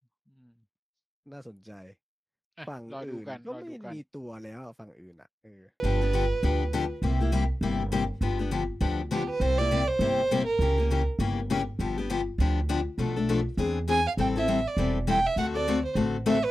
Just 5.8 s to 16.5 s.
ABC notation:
X:1
M:4/4
L:1/8
Q:"Swing" 1/4=201
K:Gmix
V:1 name="Violin"
B6- B z | z8 | z6 G B | c d2 c4 _B- |
_B3 z4 z | z8 | z6 ^g f | g e2 d z2 g e |
^f d2 c z2 e B |]
V:2 name="Steel-string acoustic guitar"
[D,F,B,DG] [B,DG] [D,F,B,DG] z [D,F,B,DG] z [D,F,B,DG] z | [C,G,_B,EG] [B,EG] [C,G,B,EG] z [C,G,B,EG] z [C,G,B,EG] z | [D,F,B,DG] [B,DG] [D,F,B,DG] z [D,F,B,DG] z [D,F,B,DG] z | [C,G,_B,EG] [B,EG] [C,G,B,EG] z [C,G,B,EG] z [C,G,B,EG] z |
[^C,E,^A,^CG] [A,CG] [C,E,A,CG] z [C,E,A,CG] z [C,E,A,CG] z | [D,F,B,DG] [B,DG] [D,F,B,DG] z [D,F,B,DG] z [D,F,B,DG] z | [B,,F,A,DA] [A,DA] [B,,F,A,DA] z [E,^B,D^G] z [E,B,DG] z | [E,G,CEA] [CEA] [E,G,CEA] z [E,G,CEA] z [E,G,CEA] z |
[D,A,C^FA] [CFA] [D,A,CFA] z [D,A,CFA] z [D,A,CFA] z |]
V:3 name="Upright bass" clef=bass
G,,,4 D,,4 | C,,4 G,,,4 | G,,,4 D,,4 | C,,4 G,,,4 |
^C,,4 G,,,4 | G,,,4 D,,4 | B,,,4 E,,4 | A,,,4 E,,,4 |
D,,4 A,,,4 |]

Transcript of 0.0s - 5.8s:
มน่าสนใจอะฝั่งรอดูอื่นกันก็รอดูไม่กันมีตัวแล้วอะฝั่งอื่นอะเออ